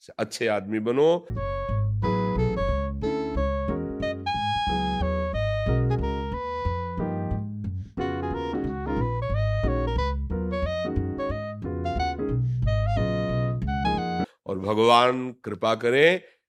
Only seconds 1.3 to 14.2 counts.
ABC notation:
X:1
M:3/4
L:1/8
Q:"Swing" 1/4=181
K:C#phr
V:1 name="Soprano saxophone"
c3 z B2 | A c2 z A2 | c2 z2 ^d g- | g4 c2 |
^d3 G ^A2 | B4- B z | [K:G#dor] z4 F G | A D F A B c |
d2 c A B z | z c d z2 c | d z2 e f z | z2 d e d2- |
d z f g f2 |]
V:2 name="Grand piano"
z4 [F,B,EG]2- | [F,B,EG] z3 [D,A,CE]2 | z2 [G,CF^A]3 z | z2 [F,B,EG]3 z |
z2 [G,CF^A]3 z | z4 [^E,^A,^D=G]2 | [K:G#dor] z4 [C,B,EF]2- | [C,B,EF] [D,G,CF] z [D,G,CE] z2 |
z2 [D,G,CF] z3 | [F,B,EA] z2 [D,G,CF]3 | z2 [C,B,EF]3 [D,G,CG] | z4 [C,F,B,E]2- |
[C,F,B,E] z2 [E,A,DG]2 [=G,A,C=E] |]
V:3 name="Upright bass" clef=bass
F,,,2 G,,,2 A,,,2 | (3B,,, A,,, F,,, C,,2 D,,2 | C,,2 E,, z F,,2 | G,, z C,,2 ^D,,2 |
G,,,2 B,,,2 C,,2 | ^D,,2 ^E,,2 =G,,2 | [K:G#dor] G,,2 F,, z E,,2 | D,,2 C,,2 A,,,2 |
G,,,2 A,,,2 C,,2 | D,,2 E,,2 F,, z | G,,2 E,,2 D,,2 | B,,,2 G,,,2 A,,,2 |
B,,,2 C,,2 E,,2 |]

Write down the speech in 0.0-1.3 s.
अच्छे आदमी बनो